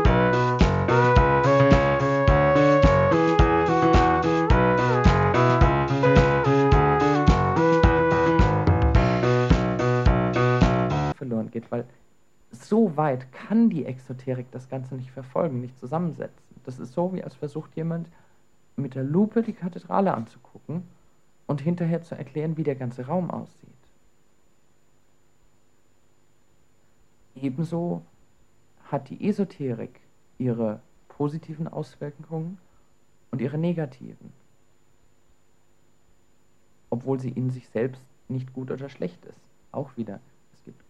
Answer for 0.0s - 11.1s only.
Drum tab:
CC |----------------|----------------|----------------|----------------|
HH |x-oxx-oxx-oxx-ox|x-oxx-oxx-oxx-ox|x-oxx-oxx-oxx-ox|x-oxx-oxx-ox----|
SD |----o--o----o---|----o--o----o---|----o--o----o---|----o--o----o---|
T2 |----------------|----------------|----------------|--------------o-|
FT |----------------|----------------|----------------|---------------o|
BD |o---o---o---o---|o---o---o---o---|o---o---o---o---|o---o---o---o---|

CC |x---------------|
HH |--o-x-o-x-o-x-o-|
SD |----o-------o---|
T2 |----------------|
FT |----------------|
BD |o---o---o---o---|